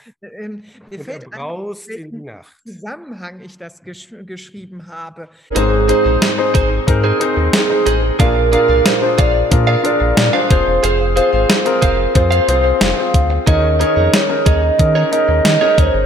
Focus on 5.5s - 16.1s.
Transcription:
<<
  \new Staff \with { instrumentName = "Soft synth lead" } { \time 4/4 \key f \minor \tempo 4 = 91 aes'4 r2 aes'4 | bes'4 c''8 d''8 bes'8 d''4 c''8 | aes'4 r2 f''4 | ees''4 des''8 ees''4 ees''4 c''8 | }
  \new Staff \with { instrumentName = "Clean electric guitar" } { \time 4/4 \key f \minor <ees' aes' c''>16 r16 <ees' aes' c''>16 <ees' aes' c''>16 r8 <ees' aes' c''>16 r8 <ees' aes' c''>16 r4 <ees' aes' c''>16 r16 | <aes' d'' f''>16 r16 <aes' d'' f''>16 <aes' d'' f''>16 r8 <aes' d'' f''>16 r8 <aes' d'' f''>16 r8. <aes' d'' f''>16 <aes' c'' f''>16 r16 | <aes' c'' f''>16 r16 <aes' c'' f''>16 <aes' c'' f''>16 r8 <aes' c'' f''>16 r8 <aes' c'' f''>16 r4. | <ees' aes' des''>16 r16 <ees' aes' des''>16 <ees' aes' des''>16 r8 <ees' aes' des''>16 r8 <ees' aes' des''>16 r8. <ees' aes' des''>16 <ees' aes' des''>16 r16 | }
  \new Staff \with { instrumentName = "Grand piano" } { \time 4/4 \key f \minor <c' ees' aes' c''>8 <c' ees' aes' c''>8. <c' ees' aes' c''>8. <c' ees' aes' bes'>8 <c' ees' aes' c''>8. <c' ees' aes' c''>8. | <d' f' aes' bes'>8 <d' f' aes' bes'>8. <d' f' aes' c''>8. <d' f' aes' bes'>8 <d' f' aes' bes'>8. <d' f' aes' c''>16 <c' f' aes' c''>8~ | <c' f' aes' c''>16 r16 <c' f' aes' c''>8. <c' f' aes' bes'>8. <c' f' aes' c''>8 <c' f' aes' c''>8. <c' f' aes' c''>8. | <des' ees' aes' bes'>8 <des' ees' aes' bes'>8. <des' ees' aes' bes'>8. <des' ees' aes' bes'>8 <des' ees' aes' bes'>8. <des' ees' aes' bes'>8. | }
  \new Staff \with { instrumentName = "Grand piano" } { \clef bass \time 4/4 \key f \minor aes,4. r2 r8 | bes,4. r2 r8 | r1 | ees4. r2 r8 | }
  \new Staff \with { instrumentName = "Analog synth bass" } { \clef bass \time 4/4 \key f \minor aes,,8. bes,,16 r8 aes,,8 aes,8 r16 ees,16 r8 a,,8 | bes,,8. c,16 r8 bes,,8 bes,8 r16 bes,,16 bes,16 r16 f,,16 e,,16 | f,,8. aes,,16 r8 f,,8 f,8 c,8 f,,16 r16 d,8 | ees,8. f,16 r8 ees,8 ees8 r16 ees,16 ees16 r16 ees,16 g,,16 | }
  \new DrumStaff \with { instrumentName = "Drums" } \drummode { \time 4/4 hh8 hh8 <hh sn>8 <hh bd>8 <hh bd>8 hh8 <hh sn>8 hh8 | <hh bd>8 hh8 <hh sn>8 <hh bd>8 <hh bd>8 hh8 <hh sn>8 <hh bd>8 | hh8 hh8 <hh sn>16 hh16 <hh bd>8 <hh bd>16 hh16 hh8 <hh sn>8 <hh bd>8 | <hh bd>8 hh8 <hh sn>8 <hh bd>8 <hh bd>8 hh8 <hh sn>8 <hh bd>8 | }
>>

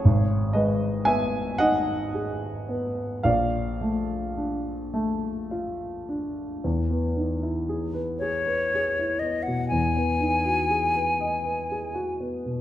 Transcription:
<<
  \new Staff \with { instrumentName = "Flute" } { \time 6/8 \key e \lydian \tempo 4. = 39 r2. | r2. | r4. cis''4 dis''16 fis''16 | gis''2~ gis''8 r8 | }
  \new Staff \with { instrumentName = "Grand piano" } { \time 6/8 \key e \lydian << { <gis' cis''>8 <b' dis''>8 <e'' gis''>8 <dis'' fis''>4. | <d'' eis''>4. r4. | r2. | r2. | } \\ { gis,,8 gis8 b8 dis'8 gis'8 b8 | ais,,8 a8 d'8 a8 eis'8 d'8 | e,16 b16 dis'16 e'16 gis'16 b'16 gis'16 b'16 gis'16 e'16 b16 b,16 | e,16 b16 dis'16 fis'16 gis'16 b'16 dis''16 b'16 gis'16 fis'16 b16 b,16 | } >> }
>>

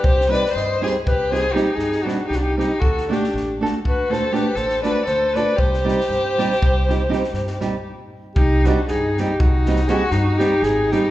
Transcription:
<<
  \new Staff \with { instrumentName = "Alto saxophone" } { \time 11/8 \tempo 4 = 119 c''8 d''8 ees''8 c''8 b'8 c''8 g'8 aes'8 fis'8 g'32 fis'32 g'16 g'8 | a'8 g'4 r8 b'8 c''8 b'8 c''8 d''8 c''8 d''8 | c''1~ c''8 r4 | g'8 fis'8 aes'8 g'8 fis'4 aes'8 fis'8 g'8 aes'8 g'8 | }
  \new Staff \with { instrumentName = "Violin" } { \time 11/8 g'8 b'8 c''8 aes'8 g'8 aes'8 ees'8 ees'8 d'8 ees'32 d'32 ees'16 ees'8 | fis'8 d'4 r8 fis'8 a'8 g'8 a'8 b'8 a'8 b'8 | g'1~ g'8 r4 | ees'8 d'8 ees'8 ees'8 ees'4 fis'8 ees'8 ees'8 ees'8 ees'8 | }
  \new Staff \with { instrumentName = "Nylon-string guitar" } { \time 11/8 r8 <g c' ees' g'>8 r8 <g c' ees' g'>8 r8 <g c' ees' g'>8 <g c' ees' g'>8 r8 <g c' ees' g'>8 r8 <g c' ees' g'>8 | r8 <a d' fis' a'>8 r8 <a d' fis' a'>8 r8 <a d' fis' a'>8 <a d' fis' a'>8 r8 <a d' fis' a'>8 r8 <a d' fis' a'>8 | r8 <g c' ees' g'>8 r8 <g c' ees' g'>8 r8 <g c' ees' g'>8 <g c' ees' g'>8 r8 <g c' ees' g'>8 r4 | r8 <g c' ees' g'>8 r8 <g c' ees' g'>8 r8 <g c' ees' g'>8 <g c' ees' g'>8 r8 <g c' ees' g'>8 r8 <g c' ees' g'>8 | }
  \new Staff \with { instrumentName = "Upright bass" } { \clef bass \time 11/8 c,4 g,4 c,4. g,4 c,4 | d,4 a,,4 d,4. a,,4 d,4 | c,4 g,4 c,4. g,4 r4 | c,4 g,4 c,4. g,4 aes,,4 | }
  \new DrumStaff \with { instrumentName = "Drums" } \drummode { \time 11/8 bd16 sn16 sn16 sn16 sn8 sn8 bd8 sn8 sn8 sn16 sn16 sn8 sn8 sn8 | bd16 sn16 sn16 sn16 sn8 sn8 bd8 sn8 sn8 sn16 sn16 sn8 sn8 sn8 | bd16 sn16 sn16 sn16 sn8 sn16 sn16 bd8 sn8 sn16 sn16 sn16 sn16 sn8 r4 | bd8 sn8 sn8 sn8 bd8 sn16 sn16 sn8 sn8 sn8 sn8 sn8 | }
>>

